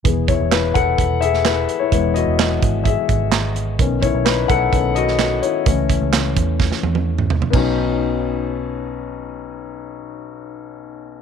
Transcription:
<<
  \new Staff \with { instrumentName = "Grand piano" } { \time 4/4 \key b \mixolydian \tempo 4 = 128 r8 <e' cis''>8 <e' b'>8 <a' fis''>4 <gis' e''>8 <e' b'>8. <e' cis''>16~ | <e' cis''>8 <fis' dis''>4. <gis' e''>4. r8 | r8 <e' cis''>8 <dis' b'>8 <a' fis''>4 <fis' dis''>4 <e' cis''>8~ | <e' cis''>4. r2 r8 |
<b cis' dis' fis'>1~ | <b cis' dis' fis'>1 | }
  \new Staff \with { instrumentName = "Grand piano" } { \time 4/4 \key b \mixolydian <e b gis'>1 | <e gis b>8 r2. r8 | <dis b cis'>2 <dis b cis'>8 r4. | <e a cis'>4. r2 r8 |
b,,1~ | b,,1 | }
  \new Staff \with { instrumentName = "Fingered electric bass" } { \clef bass \time 4/4 \key b \mixolydian e,,8. e,,8. e,,8 e,,4. r8 | e,,8. e,,8. gis,,8. r16 gis,,4. | b,,8. b,,8. b,,8 b,,4. r8 | cis,8. cis,8. e,8. r16 e,4. |
b,,1~ | b,,1 | }
  \new DrumStaff \with { instrumentName = "Drums" } \drummode { \time 4/4 <hh bd>8 <hh bd>8 <hc hh sn>8 <hh bd>8 <hh bd>8 hh16 sn16 <hc hh sn>8 hh8 | <hh bd>8 hh8 <hc hh sn>8 <hh bd>8 <hh bd>8 <hh bd>8 <hc hh sn>8 hh8 | <hh bd>8 <hh bd>8 <hc hh sn>8 <hh bd>8 <hh bd>8 hh16 sn16 <hc hh sn>8 hh8 | <hh bd>8 <hh bd>8 <hc hh sn>8 <hh bd>8 <bd sn>16 sn16 tommh16 tommh16 r16 toml16 tomfh16 tomfh16 |
<cymc bd>4 r4 r4 r4 | r4 r4 r4 r4 | }
>>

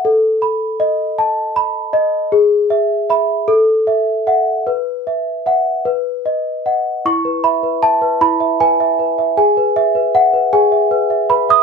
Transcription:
\new Staff \with { instrumentName = "Celesta" } { \time 6/8 \key e \major \tempo 4. = 52 << { r2. | r2. | r2. | cis'''8 b''8 a''8 b''8 gis''4 |
gis''8 e''8 fis''8 gis''4 b''16 dis'''16 | } \\ { a'8 b''8 dis''8 a''8 b''8 dis''8 | gis'8 e''8 <e'' b''>8 a'8 e''8 <e'' fis''>8 | b'8 e''8 <e'' fis''>8 b'8 dis''8 <dis'' fis''>8 | e'16 b'16 e''16 b'16 e''16 b'16 e'16 e''16 b'16 e''16 b'16 e''16 |
gis'16 b'8 b'16 e''16 b'16 gis'16 e''16 b'16 e''16 b'16 e''16 | } >> }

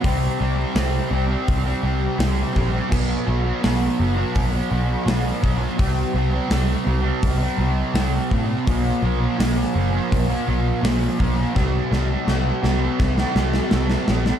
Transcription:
<<
  \new Staff \with { instrumentName = "Distorted electric guitar" } { \clef bass \time 4/4 \key c \lydian \tempo 4 = 83 <c g c'>8 <c g c'>16 <g c'>16 <c g c'>8 <c g c'>16 <g c'>8 <g c'>16 <c g c'>8 <c g c'>8 <c g c'>16 <g c'>16 | <b, fis b>8 <b, fis b>16 <fis b>16 <b, fis b>8 <b, fis b>16 <fis b>8 <fis b>16 <b, fis b>8 <b, fis b>8 <b, fis b>16 <fis b>16 | <c g c'>8 <c g c'>16 <g c'>16 <c g c'>8 <c g c'>16 <g c'>8 <g c'>16 <c g c'>8 <c g c'>8 <c g c'>16 <g c'>16 | <b, fis b>8 <b, fis b>16 <fis b>16 <b, fis b>8 <b, fis b>16 <fis b>8 <fis b>16 <b, fis b>8 <b, fis b>8 <b, fis b>16 <fis b>16 |
<c g c'>8 <c g c'>16 <g c'>16 <c g c'>8 <c g c'>16 <g c'>8 <g c'>16 <c g c'>8 <c g c'>8 <c g c'>16 <g c'>16 | }
  \new Staff \with { instrumentName = "Picked electric bass" } { \clef bass \time 4/4 \key c \lydian c,8 c,8 c,8 c,8 c,8 c,8 c,8 bes,,8 | b,,8 b,,8 b,,8 fis,,8 b,,8 b,,8 b,,8 b,,8 | c,8 c,8 c,8 c,8 c,8 c,8 c,8 a,8 | b,,8 b,,8 b,,8 fis,,8 b,,8 b,,8 b,,8 b,,8 |
c,8 c,8 c,8 c,8 c,8 c,8 c,8 bes,,8 | }
  \new DrumStaff \with { instrumentName = "Drums" } \drummode { \time 4/4 <hho bd>4 <hho sn>4 <hho bd>4 <hho sn>8 bd8 | <cymc bd>4 <hho sn>4 <hho bd>4 <hho sn>8 bd8 | <hho bd>4 <hho sn>4 <hho bd>4 <hho sn>8 bd8 | <hho bd>4 <hho sn>4 <hho bd>4 <hho sn>8 bd8 |
<bd sn>8 sn8 sn8 sn8 <bd sn>16 sn16 sn16 sn16 sn16 sn16 sn16 sn16 | }
>>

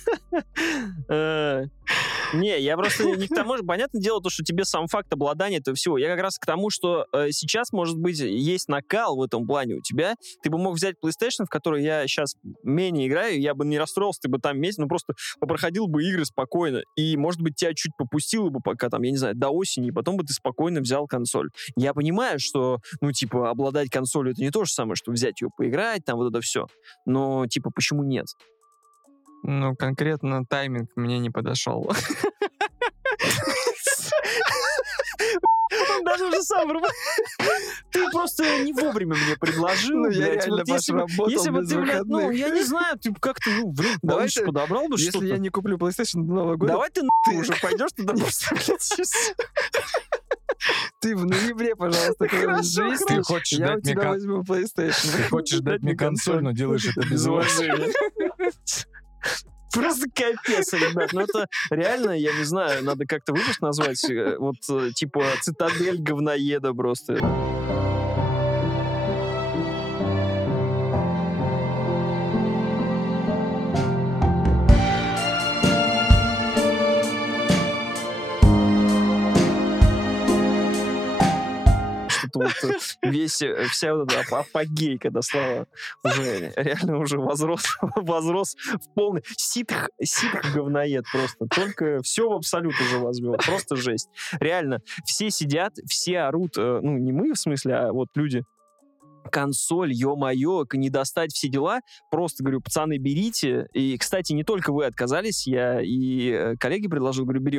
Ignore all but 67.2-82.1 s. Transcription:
<<
  \new Staff \with { instrumentName = "Violin section" } { \time 4/4 \key bes \major \tempo 4 = 65 c''4 d''4 e''8 e''8 d''8 c''8~ | c''2.~ c''8 r8 | <g' g''>8 <f'' f'''>4. <d'' d'''>8 <d'' d'''>4 <c'' c'''>8~ | <c'' c'''>4. r2 r8 | }
  \new Staff \with { instrumentName = "String section" } { \time 4/4 \key bes \major << { <c' e'>1 | <f c' g'>1 | <bes, d' a' d''>1 | <c' ees' aes' ees''>1 | } \\ { g1 | a1 | f'1~ | f'1 | } >> }
  \new Staff \with { instrumentName = "Felt piano" } { \clef bass \time 4/4 \key bes \major c,8 g,8 c8 e8 g8 e8 g,8 c8 | f,8 c8 f8 a8 c'8 <a ees''>8 <c f''>8 <f g''>8 | <bes,, bes,>4 <a bes d'>4 <a bes d'>4 r4 | <aes,, aes,>4 <aes c' f'>4 <aes c' f'>4 g''8 f''8 | }
  \new DrumStaff \with { instrumentName = "Drums" } \drummode { \time 4/4 r4 r4 r4 r4 | r4 r4 r4 sn8 toml16 tomfh16 | <cymc bd>8 hh16 hh16 <hh sn>8 <hh bd>8 hh8 hh8 <hh sn>8 hh8 | <hh bd>8 hh8 <hh sn>8 <hh bd>8 hh8 hh8 <hh sn>8 <hh bd>8 | }
>>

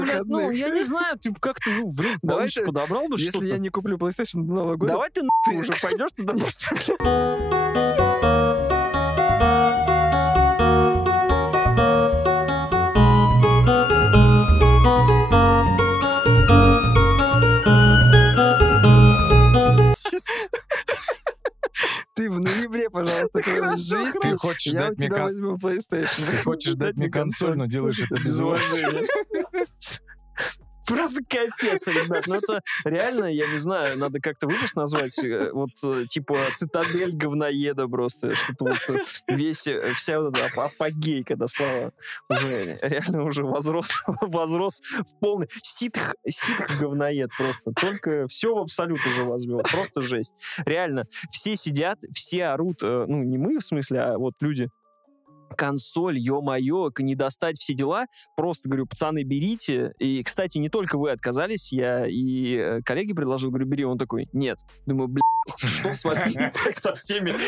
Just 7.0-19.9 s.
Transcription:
<<
  \new Staff \with { instrumentName = "Violin" } { \time 5/8 \key ces \lydian \tempo 4 = 127 aes'4. ees''8 ces''8 | des''4 ees''4 f''8 | ges''4 f''8 ges''8. r16 | ges'4 ges'8 bes'8 ees''8 |
des''4. r4 | b''4 des'''8 f'''4 | dis'''4 des'''8 b''8. r16 | bes''4 des'''8 f'''4 |
ees'''4 des'''8 f'''4 | fis'''4 gis'''8 f'''4 | dis'''2 r8 | }
  \new Staff \with { instrumentName = "Harpsichord" } { \time 5/8 \key ces \lydian ces'4 ges'8 ces'8 ges'8 | bes4 ges'8 des'8 ges'8 | bes4 ges'8 des'8 ges'8 | bes4 ges'8 des'8 ges'8 |
bes4 ges'8 des'8 ges'8 | gis4 gis'8 b8 gis'8 | gis4 gis'8 b8 gis'8 | bes4 bes'8 des'8 bes'8 |
bes4 bes'8 des'8 bes'8 | gis4 gis'8 b8 gis'8 | gis4 gis'8 b8 gis'8 | }
  \new Staff \with { instrumentName = "Upright bass" } { \clef bass \time 5/8 \key ces \lydian ees,8 r16 ees,4~ ees,16 ges,16 r16 | ees,8 r16 des,8 r16 ees,8 r16 aes,16 | ees,8 r16 ees,4~ ees,16 des,16 r16 | ees,8 r16 f,8 r16 ees,8 r16 bes,16 |
ees,8 r16 ees,4~ ees,16 f,16 r16 | b,,8. b,16 b,,8 r8 dis,16 gis,,16 | b,,8 r16 dis,16 b,,8 r16 b,,8 r16 | ges,,8. ges,16 ges,,8 r8 bes,,16 f,,16 |
ges,,8 r16 bes,,16 ges,,8 r16 bes,,8 r16 | b,,8. b,16 b,,8 r8 dis,16 gis,,16 | b,,8 r16 dis,16 b,,8 r16 b,,8 r16 | }
>>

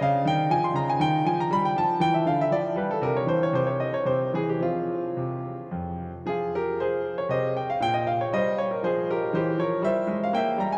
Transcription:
<<
  \new Staff \with { instrumentName = "Grand piano" } { \time 3/4 \key f \minor \tempo 4 = 118 f''8 g''8 aes''16 c'''16 bes''16 aes''16 g''8 aes''16 bes''16 | b''16 g''16 a''8 g''16 e''16 f''16 e''16 d''8 b'16 a'16 | bes'16 des''16 c''16 des''16 c''16 des''16 ees''16 des''16 c''8 aes'16 g'16 | f'2~ f'8 r8 |
<f' aes'>8 <g' bes'>8 <aes' c''>8. des''16 <c'' ees''>8 g''16 f''16 | g''16 ees''16 f''16 des''16 <c'' ees''>8 des''16 bes'16 <aes' c''>8 <g' bes'>8 | <g' c''>8 <bes' des''>8 <c'' e''>8. f''16 <e'' g''>8 bes''16 aes''16 | }
  \new Staff \with { instrumentName = "Grand piano" } { \clef bass \time 3/4 \key f \minor des8 ees8 f8 des8 ees8 f8 | g8 f8 e8 d8 f8 g8 | c8 e8 c4 c8 e8 | <f c'>4 c4 f,4 |
f2 c4 | bes,4 g4 f4 | e8 f8 g8 aes8 bes8 g8 | }
>>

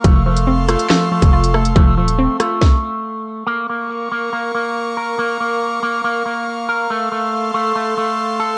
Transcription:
<<
  \new Staff \with { instrumentName = "Analog synth pad" } { \time 4/4 \key bes \minor \tempo 4 = 140 << { <a' c'''>1~ | <a' c'''>2 r2 | <bes' des'''>1~ | <bes' des'''>1 |
<a' c'''>1 | } \\ { f''1~ | f''2 r2 | f''1~ | f''1~ |
f''1 | } >> }
  \new Staff \with { instrumentName = "Clean electric guitar" } { \time 4/4 \key bes \minor a8 a4 a8 a8 a4 a'8 | a8 a4 a2~ a8 | bes8 bes4 bes8 bes8 bes4 bes'8 | bes8 bes4 bes8 bes8 bes4 bes'8 |
a8 a4 a8 a8 a4 a'8 | }
  \new Staff \with { instrumentName = "Synth pluck" } { \clef bass \time 4/4 \key bes \minor f8 f8 c'8 f'8 f8 f8 f'8 a8 | f8 f8 c'8 f'2~ f'8 | r1 | r1 |
r1 | }
  \new Staff \with { instrumentName = "808-style bass" } { \clef bass \time 4/4 \key bes \minor f,,4.~ f,,16 r4 f,,4~ f,,16 | f,,8 ees,,8. r2 r8. | r1 | r1 |
r1 | }
  \new DrumStaff \with { instrumentName = "Drums" } \drummode { \time 4/4 <hh bd>8. hh16 r8 <hh ss>16 hh16 <hc sn>8. <hh bd>16 r16 hh16 ss16 hh16 | <hh bd>8. hh16 r8 <hh ss>8 <bd sn>4 r4 | r4 r4 r4 r4 | r4 r4 r4 r4 |
r4 r4 r4 r4 | }
>>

